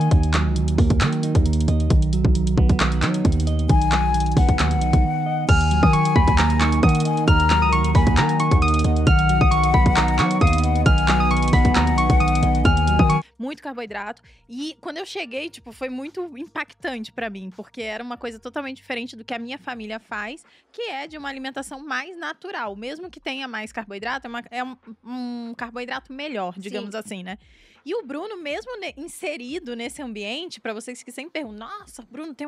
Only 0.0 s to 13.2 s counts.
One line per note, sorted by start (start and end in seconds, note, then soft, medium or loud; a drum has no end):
0.00 0.11 A#3 loud
0.00 0.56 D#4 medium
0.00 1.01 D#5 medium
0.00 0.10 G#5 medium
0.00 closed hi-hat soft
0.11 0.47 D#2 loud
0.11 0.55 D#3 medium
0.11 kick loud
0.11 closed hi-hat medium
0.23 closed hi-hat medium
0.34 1.46 F#3 medium
0.34 clap loud
0.34 closed hi-hat medium
0.46 0.64 C#2 loud
0.56 1.00 D#3 medium
0.56 closed hi-hat medium
0.62 0.78 D#2 loud
0.68 closed hi-hat medium
0.78 1.02 D#2 loud
0.78 1.91 A#3 loud
0.78 kick medium
0.78 open hi-hat medium
0.90 kick loud
0.90 closed hi-hat medium
1.01 1.44 D#3 medium
1.01 1.33 D#3 loud
1.01 clap loud
1.01 closed hi-hat medium
1.13 closed hi-hat medium
1.23 1.90 D#4 medium
1.23 closed hi-hat medium
1.35 1.67 D#2 loud
1.35 kick loud
1.35 closed hi-hat medium
1.45 1.89 D#3 medium
1.45 closed hi-hat medium
1.53 closed hi-hat medium
1.61 closed hi-hat medium
1.68 1.90 D#2 loud
1.68 1.91 D#5 medium
1.68 closed hi-hat medium
1.80 closed hi-hat soft
1.90 2.23 B1 loud
1.90 2.34 D#3 medium
1.90 kick loud
1.90 closed hi-hat medium
2.02 closed hi-hat medium
2.13 3.25 F#3 medium
2.13 closed hi-hat medium
2.25 2.56 B1 loud
2.25 kick medium
2.35 2.79 D#3 medium
2.35 closed hi-hat medium
2.47 closed hi-hat medium
2.57 3.04 B1 loud
2.57 3.70 B3 medium
2.57 kick loud
2.69 kick medium
2.69 closed hi-hat medium
2.80 3.23 D#3 medium
2.80 clap loud
2.80 closed hi-hat medium
2.92 closed hi-hat medium
3.02 3.24 F#3 loud
3.02 4.14 D#4 medium
3.02 clap medium
3.02 closed hi-hat medium
3.14 closed hi-hat medium
3.25 3.68 D#2 loud
3.25 3.68 D#3 medium
3.25 kick medium
3.25 closed hi-hat medium
3.32 closed hi-hat medium
3.40 closed hi-hat medium
3.47 4.59 D#5 medium
3.47 closed hi-hat medium
3.59 closed hi-hat soft
3.69 4.34 B1 loud
3.69 4.13 D#3 medium
3.69 4.33 G#5 loud
3.69 kick loud
3.69 closed hi-hat medium
3.81 closed hi-hat medium
3.92 5.04 F#3 medium
3.92 clap loud
3.92 closed hi-hat medium
4.14 4.58 D#3 medium
4.14 closed hi-hat medium
4.20 closed hi-hat medium
4.26 closed hi-hat medium
4.32 closed hi-hat soft
4.37 4.61 B1 loud
4.37 5.49 B3 medium
4.37 5.45 F#5 medium
4.37 kick loud
4.37 open hi-hat medium
4.49 kick loud
4.49 closed hi-hat medium
4.59 4.78 D#2 loud
4.59 5.03 D#3 medium
4.59 clap loud
4.59 closed hi-hat medium
4.71 closed hi-hat medium
4.76 4.93 B1 loud
4.81 5.49 D#4 medium
4.81 closed hi-hat medium
4.93 5.03 B1 loud
4.93 kick loud
4.93 closed hi-hat medium
5.04 5.47 D#3 medium
5.26 5.49 D#5 medium
5.48 5.82 D#2 loud
5.48 5.92 D#3 medium
5.48 9.03 D#3 medium
5.48 9.03 D#4 medium
5.48 9.03 A#4 medium
5.48 10.82 F#5 loud
5.48 6.79 G#5 loud
5.48 5.81 F6 medium
5.48 kick loud
5.48 closed hi-hat medium
5.48 crash loud
5.61 closed hi-hat medium
5.71 6.83 F#3 medium
5.71 closed hi-hat medium
5.83 6.14 D#3 loud
5.83 5.92 D#6 medium
5.83 kick medium
5.93 6.37 D#3 medium
5.93 6.12 C#6 medium
5.93 closed hi-hat medium
6.05 closed hi-hat medium
6.16 6.80 D#2 loud
6.16 7.28 A#3 loud
6.16 6.35 B5 medium
6.16 kick loud
6.27 kick loud
6.27 closed hi-hat medium
6.38 6.82 D#3 medium
6.38 6.57 A#5 medium
6.38 clap loud
6.38 closed hi-hat medium
6.50 closed hi-hat medium
6.60 7.72 D#4 medium
6.60 6.80 C#6 medium
6.60 clap medium
6.60 closed hi-hat medium
6.72 closed hi-hat medium
6.83 7.26 D#3 medium
6.83 7.26 D#3 loud
6.83 7.04 F#5 medium
6.83 7.02 D#6 medium
6.83 kick medium
6.83 closed hi-hat soft
6.89 closed hi-hat medium
6.95 closed hi-hat medium
7.00 closed hi-hat medium
7.05 8.17 D#5 medium
7.05 7.27 G#5 medium
7.05 closed hi-hat medium
7.17 closed hi-hat soft
7.28 7.63 D#2 loud
7.28 7.71 D#3 medium
7.28 7.91 A#5 loud
7.28 7.60 F6 loud
7.28 kick loud
7.28 closed hi-hat medium
7.40 closed hi-hat medium
7.50 8.62 F#3 medium
7.50 clap loud
7.50 closed hi-hat medium
7.62 7.80 C#2 loud
7.62 7.71 D#6 medium
7.72 8.16 D#3 medium
7.72 7.92 C#6 medium
7.72 closed hi-hat medium
7.78 7.94 D#2 loud
7.84 closed hi-hat medium
7.95 8.19 D#2 loud
7.95 9.07 A#3 loud
7.95 8.58 G#5 medium
7.95 8.14 B5 medium
7.95 kick loud
7.95 open hi-hat medium
8.07 kick loud
8.07 closed hi-hat medium
8.17 8.61 D#3 medium
8.17 8.50 D#3 loud
8.17 8.37 A#5 medium
8.17 clap loud
8.17 closed hi-hat medium
8.29 closed hi-hat medium
8.40 9.07 D#4 medium
8.40 8.59 C#6 medium
8.40 closed hi-hat medium
8.52 8.83 D#2 loud
8.52 kick loud
8.52 closed hi-hat medium
8.62 9.05 D#3 medium
8.62 8.81 D#6 medium
8.62 closed hi-hat soft
8.68 closed hi-hat medium
8.74 closed hi-hat medium
8.79 closed hi-hat medium
8.84 9.06 D#2 loud
8.84 9.07 D#5 medium
8.84 closed hi-hat medium
8.96 closed hi-hat soft
9.07 9.40 B1 loud
9.07 9.50 D#3 medium
9.07 12.61 B3 medium
9.07 12.62 B4 medium
9.07 12.61 D#5 medium
9.07 10.37 F#5 loud
9.07 9.39 F6 loud
9.07 kick loud
9.07 closed hi-hat medium
9.19 closed hi-hat medium
9.29 10.41 F#3 medium
9.29 closed hi-hat medium
9.41 9.73 B1 loud
9.41 9.50 D#6 medium
9.41 kick medium
9.51 9.95 D#3 medium
9.51 9.70 C#6 medium
9.51 closed hi-hat medium
9.64 closed hi-hat medium
9.74 10.20 B1 loud
9.74 10.86 B3 medium
9.74 9.93 B5 medium
9.74 kick loud
9.86 kick loud
9.86 closed hi-hat medium
9.96 10.40 D#3 medium
9.96 10.15 A#5 medium
9.96 clap loud
9.96 closed hi-hat medium
10.08 closed hi-hat medium
10.19 10.40 F#3 loud
10.19 11.31 D#4 medium
10.19 10.38 C#6 medium
10.19 clap medium
10.19 closed hi-hat medium
10.31 closed hi-hat medium
10.41 10.84 D#2 loud
10.41 10.85 D#3 medium
10.41 10.62 F5 medium
10.41 10.60 D#6 medium
10.41 kick medium
10.41 closed hi-hat soft
10.47 closed hi-hat medium
10.53 closed hi-hat medium
10.58 closed hi-hat medium
10.63 11.75 D#5 medium
10.63 10.85 F#5 medium
10.63 closed hi-hat medium
10.76 closed hi-hat soft
10.86 11.50 B1 loud
10.86 11.29 D#3 medium
10.86 11.49 G#5 loud
10.86 12.63 G#5 medium
10.86 11.18 F6 loud
10.86 kick loud
10.86 closed hi-hat medium
10.98 closed hi-hat medium
11.08 12.20 F#3 medium
11.08 clap loud
11.08 closed hi-hat medium
11.20 11.29 D#6 medium
11.31 11.74 D#3 medium
11.31 11.50 C#6 medium
11.31 closed hi-hat soft
11.37 closed hi-hat medium
11.43 closed hi-hat medium
11.48 closed hi-hat medium
11.53 11.77 B1 loud
11.53 12.65 B3 medium
11.53 12.61 F#5 medium
11.53 11.72 B5 medium
11.53 kick loud
11.53 open hi-hat medium
11.65 kick loud
11.65 closed hi-hat medium
11.75 11.94 D#2 loud
11.75 12.19 D#3 medium
11.75 11.95 A#5 medium
11.75 clap loud
11.75 closed hi-hat medium
11.87 closed hi-hat medium
11.93 12.09 B1 loud
11.98 12.65 D#4 medium
11.98 12.17 C#6 medium
11.98 closed hi-hat medium
12.10 12.41 B1 loud
12.10 kick loud
12.10 closed hi-hat medium
12.20 12.64 D#3 medium
12.20 12.39 D#6 medium
12.20 closed hi-hat soft
12.28 closed hi-hat medium
12.35 closed hi-hat medium
12.43 12.64 B1 loud
12.43 12.65 D#5 medium
12.43 closed hi-hat medium
12.55 closed hi-hat soft
12.65 12.98 D#2 loud
12.65 13.09 D#3 medium
12.65 13.22 D#3 medium
12.65 13.22 D#4 medium
12.65 13.22 A#4 medium
12.65 13.22 F#5 loud
12.65 13.22 G#5 loud
12.65 12.97 F6 medium
12.65 kick loud
12.65 closed hi-hat medium
12.77 closed hi-hat medium
12.88 13.22 F#3 medium
12.88 closed hi-hat medium
12.99 13.22 D#3 loud
12.99 13.08 D#6 medium
12.99 kick medium
13.10 13.22 D#3 medium
13.10 13.22 C#6 medium
13.10 closed hi-hat medium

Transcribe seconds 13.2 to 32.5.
Muito carboidrato. E quando eu cheguei, tipo, foi muito impactante para mim, porque era uma coisa totalmente diferente do que a minha família faz, que é de uma alimentação mais natural. Mesmo que tenha mais carboidrato, é, uma, é um, um, carboidrato melhor, digamos Sim. assim, né? E o Bruno, mesmo inserido nesse ambiente, para vocês que sempre perguntam, nossa, Bruno tem